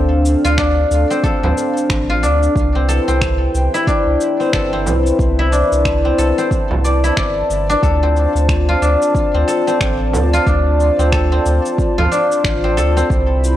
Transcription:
Already playing: D2 C4 D4 F4 A4 D5 F5
0.25 cabasa
0.44 D2 F4, cabasa
0.58 D4, finger snap, kick, cabasa
0.91 D2, cabasa
1.10 C4, cabasa
1.24 A4, kick, cabasa
1.43 D2 C4, frame drum
1.58 cabasa
1.77 cabasa
1.89 A1, finger snap, kick, cabasa
2.09 F4
2.23 D2 D4, cabasa
2.43 cabasa
2.55 C2 E4 B4 C5 G5, kick, cabasa
2.75 C4
2.88 A4, cabasa
3.08 C2 C4, cabasa
3.21 finger snap, kick, cabasa
3.54 C2, cabasa
3.74 E4, cabasa
3.87 D4, kick, cabasa
4.07 C2
4.21 cabasa
4.40 C4, cabasa
4.53 G1 A4, finger snap, kick, cabasa
4.73 C4
4.86 C2, frame drum, cabasa
5.07 cabasa
5.19 C2 A5, kick, cabasa
5.39 E4
5.52 D4, cabasa
5.72 C2, cabasa
5.85 finger snap, kick, cabasa
6.05 C4
6.18 C2 A4, cabasa
6.38 C4, cabasa
6.51 kick, cabasa
6.70 C2, frame drum
6.84 D5, cabasa
7.04 E4, cabasa
7.17 G1 D5, finger snap, kick, cabasa
7.50 G1, cabasa
7.70 D4, cabasa
7.83 D2 F4 A4 C5 D5, kick, cabasa
8.03 C4
8.17 cabasa
8.35 D2, cabasa
8.49 finger snap, kick, cabasa
8.69 F4
8.82 D2 D4, cabasa
9.02 cabasa
9.15 kick, cabasa
9.34 D2 C4
9.48 A4, cabasa
9.67 C4, cabasa
9.81 A1, finger snap, kick, cabasa
10.13 D2, frame drum, cabasa
10.33 F4, cabasa
10.46 D2 D4, kick, cabasa
10.80 cabasa
10.99 D2 C4, cabasa
11.12 A4, finger snap, kick, cabasa
11.32 C4
11.46 D2, cabasa
11.66 cabasa
11.78 kick, cabasa
11.98 D2 F4, frame drum
12.11 D4, cabasa
12.32 cabasa
12.44 A1, finger snap, kick, cabasa
12.64 C4
12.77 D2 A4, cabasa
12.97 C4, cabasa
13.10 C2 E4 G5 B5, kick, cabasa
13.44 cabasa

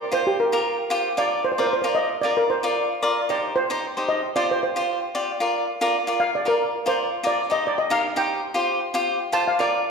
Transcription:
Already playing: D5
0.12 F4 G4 C5
0.27 G4
0.40 A#4
0.52 F4 G4 A#4
0.90 F4 G4 C5
1.17 F4 A#4 D5
1.45 C5
1.52 C5
1.58 F4 A#4 C5 D5
1.67 C5
1.73 C5
1.82 F4 A#4 C5 D5
1.95 D#5
2.21 F4 A#4 D5
2.37 A#4
2.50 C5
2.63 F4 A#4 D5
3.02 F4 A#4 D5
3.29 D#4 G4 C5 D5
3.56 C5
3.70 D#4 G4 C5
3.97 D#4 G4 C5
4.09 D#5
4.36 F4 G4 C5 D5
4.51 C5
4.63 C5
4.76 F4 G4 C5
5.15 F4 G4 D5
5.40 F4 A#4 D5
5.81 F4 A#4 D5
6.07 F4 A#4 D5
6.20 F5
6.35 D5
6.45 F4 A#4 D5
6.86 F4 A#4 C5 D5
7.23 F4 A#4 D5
7.50 D#4 G4 C5 D#5
7.67 D5
7.78 D#5
7.90 D#4 G4 A#4 F5
8.16 D#4 G4 C5 G5
8.54 F4 G4 C5
8.94 F4 G4 C5
9.32 F4 G4 C5 A5
9.48 F5
9.59 F4 A#4 D5

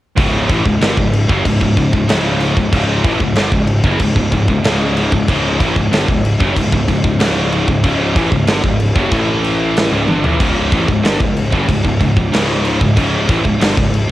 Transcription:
0.17 C#1 C#2 G#2 C#3, kick, crash
0.48 A1 A2 E3, kick, crash
0.65 C#1 C#2 G#2, kick
0.81 G1 G2 D3, snare, crash
0.97 C#1 C#2 G#2, kick
1.13 crash
1.29 F#1 F#2 C#3, kick
1.44 C#1 C#2 G#2, kick, crash
1.60 C#1 C#2 G#2, kick
1.77 C#1 C#2 G#2, kick, crash
1.93 C#1 C#2 G#2, kick
2.09 C#1 C#2 G#2 C#3, snare, crash
2.40 crash
2.56 C#1 C#2 G#2, kick
2.72 C#1 C#2 G#2 C#3, kick, crash
3.04 A1 A2 E3, kick, crash
3.20 C#1 C#2 G#2, kick
3.36 G1 G2 D3, snare, crash
3.52 C#1 C#2 G#2, kick
3.67 crash
3.84 F#1 F#2 C#3, kick
3.99 C#1 C#2 G#2, kick, crash
4.16 C#1 C#2 G#2, kick
4.32 C#1 C#2 G#2, kick, crash
4.48 C#1 C#2 G#2, kick
4.64 C#1 C#2 G#2 C#3, snare, crash
4.97 crash
5.12 C#1 C#2 G#2, kick
5.28 C#1 C#2 G#2 C#3, kick, crash
5.60 A1 A2 E3, kick, crash
5.76 C#1 C#2 G#2, kick
5.91 G1 G2 D3, snare, crash
6.08 C#1 C#2 G#2, kick
6.25 crash
6.40 F#1 F#2 C#3, kick
6.56 C#1 C#2 G#2, kick, crash
6.72 C#1 C#2 G#2, kick
6.88 C#1 C#2 G#2, kick, crash
7.04 C#1 C#2 G#2, kick
7.20 C#1 C#2 G#2 C#3, snare, crash
7.52 crash
7.68 C#1 C#2 G#2, kick
7.84 C#1 C#2 G#2 C#3, kick, crash
8.16 A1 A2 E3, kick, crash
8.32 C#1 C#2 G#2, kick
8.47 G1 G2 D3, snare, crash
8.63 C#1 C#2 G#2, kick
8.80 crash
8.96 F#1 F#2 C#3, kick
9.11 A1 A2 E3 A3, kick, crash
9.44 crash
9.77 snare, crash
9.91 C#1 C#2 G#2
10.07 G1 G2 D3, high tom
10.23 A1 A2 E3, floor tom
10.39 C#1 C#2 G#2 C#3, kick, crash
10.71 A1 A2 E3, kick, crash
10.87 C#1 C#2 G#2, kick
11.03 G1 G2 D3, snare, crash
11.20 C#1 C#2 G#2, kick
11.37 crash
11.51 F#1 F#2 C#3, kick
11.68 C#1 C#2 G#2, kick, crash
11.83 C#1 C#2 G#2, kick
11.99 C#1 C#2 G#2, kick, crash
12.16 C#1 C#2 G#2, kick
12.32 C#1 C#2 G#2 C#3, snare, crash
12.65 crash
12.81 C#1 C#2 G#2, kick
12.96 C#1 C#2 G#2 C#3, kick, crash
13.28 A1 A2 E3, kick, crash
13.43 C#1 C#2 G#2, kick
13.59 G1 G2 D3, snare, crash
13.76 C#1 C#2 G#2, kick
13.94 crash

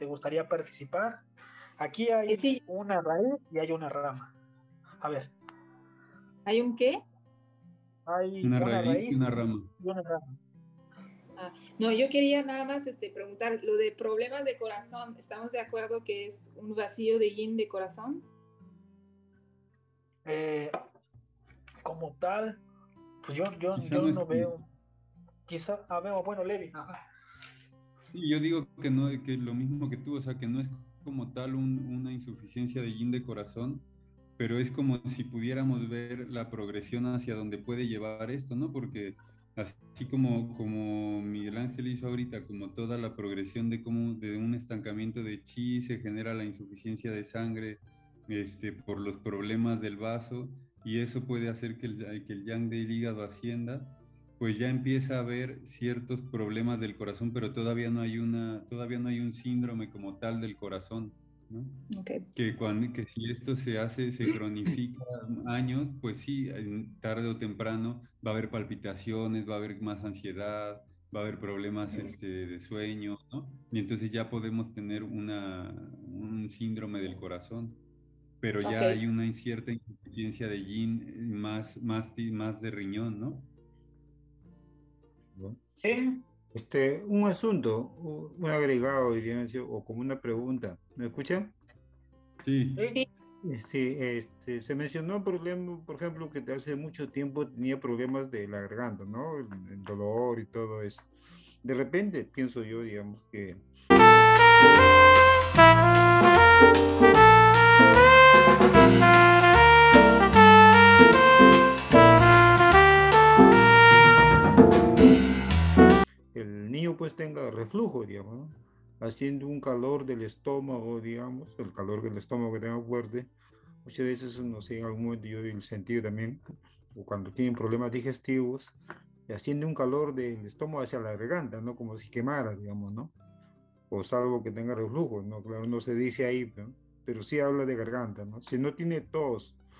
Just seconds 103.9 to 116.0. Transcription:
103.94 A#1, ride
103.99 A4
104.35 A#4, hi-hat pedal, ride
104.60 A1 D4 G4 A4 A#4, ride
104.74 F1, ride
104.79 C5
105.15 cross-stick, hi-hat pedal, ride
105.41 ride
105.54 A#1 E4, ride
105.74 E4
105.83 F4
105.95 hi-hat pedal, ride
106.21 F4, snare
106.34 F1 A#4, ride
106.60 D4 G4 A4 A#4
106.74 cross-stick, hi-hat pedal, ride
107.00 A3 D4 G4 A#4
107.13 A#1 A4, ride
107.54 A#4, hi-hat pedal, ride
107.79 A#3 E4 A4 C5
107.93 D2 C5, ride
108.33 snare, hi-hat pedal
108.47 snare
108.60 snare
108.73 A#1 G3 C4 E4 F4 A#4, kick, crash
109.01 F4
109.13 hi-hat pedal, ride
109.39 F4, ride
109.53 D2 A#4, ride
109.92 C2 A#3 E4 A4 D5, cross-stick, hi-hat pedal, ride
110.20 G4
110.32 G2 A4, ride
110.72 A#4, hi-hat pedal, ride
110.99 F3 A#3 E4 A4, muted upright bass stroke, ride
111.11 D2 C5, ride
111.39 G3 C4 F4 A4
111.51 C2, cross-stick, hi-hat pedal, ride
111.78 ride
111.90 A#1 A#3 E4 A4 D5, ride
112.17 F4, kick, crash
112.32 hi-hat pedal
112.57 A1 F4, ride
112.70 D2 G4, ride
112.98 kick
113.12 A4, cross-stick, hi-hat pedal, ride
113.37 C2 G3 C4 F4 G4
113.50 A#1 A#4, ride
113.91 hi-hat pedal, mid tom
114.04 mid tom
114.16 B1, mid tom
114.30 D2, floor tom
114.44 floor tom
114.57 F3 A#3 E4 A4, floor tom
114.71 snare, hi-hat pedal
114.83 A#2
114.96 G2 C3 F#3 B3 E4 A4, kick, crash
115.10 C2
115.49 E2, hi-hat pedal, ride
115.77 F#3 B3 E4 F#4 A4
115.90 C2 G4, ride

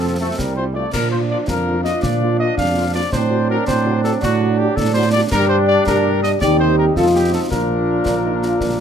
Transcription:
Already playing: F2 F3 C4 A4
0.02 C4 F4
0.20 A3 C4 F4 A4
0.38 C2 G3 A#4, concert bass drum, snare
0.57 C4 F4 C5
0.73 A3 C4 F4 D5
0.92 A#2 F3 D4 A#4, concert bass drum, snare, crash
1.12 A#3 D4 F4 C5
1.30 A#3 D4 F4 D5
1.48 F2 F4 A#4, concert bass drum, snare
1.67 A#3 D4 F4
1.84 A#3 D4 F4 D#5, snare
2.03 A#2 D5, concert bass drum, snare
2.22 A#3 D4 F4
2.39 A#3 D4 F4 D#5
2.57 F2 D4 F5, concert bass drum, snare
2.75 A#3 D4 F4
2.94 A#3 D4 F4 D5
3.10 A2 F#3 C4 D4 C5, concert bass drum, snare
3.30 D4 F#4
3.49 D4 F#4 A#4
3.67 A2 C4 C5, concert bass drum, snare
3.86 D4 F#4
4.04 D4 F#4 A4, snare
4.21 A2 D4 F#4, concert bass drum, snare
4.41 D4 F#4
4.59 D4 F#4 G4
4.76 A2 A4, concert bass drum, snare
4.94 D4 F#4 C5
5.12 D4 F#4 D5
5.32 G2 G3 D4 G4 A#4, concert bass drum, snare, crash
5.49 C5
5.67 D5
5.86 G2 D4 G4 A#4, concert bass drum, snare
6.23 D#5, snare
6.41 D#2 C4 D#4 G4 D5, concert bass drum, snare
6.60 C5
6.78 A#4
6.96 F2 F3 C4 D#4 F4 A4, concert bass drum, snare
7.15 G4
7.33 A4
7.49 A#1 F3 A#3 D4 F4 A#4, concert bass drum, snare
8.06 A#1 D4, concert bass drum, snare
8.24 D#4
8.43 F4, snare
8.60 A#1 D4, concert bass drum, snare

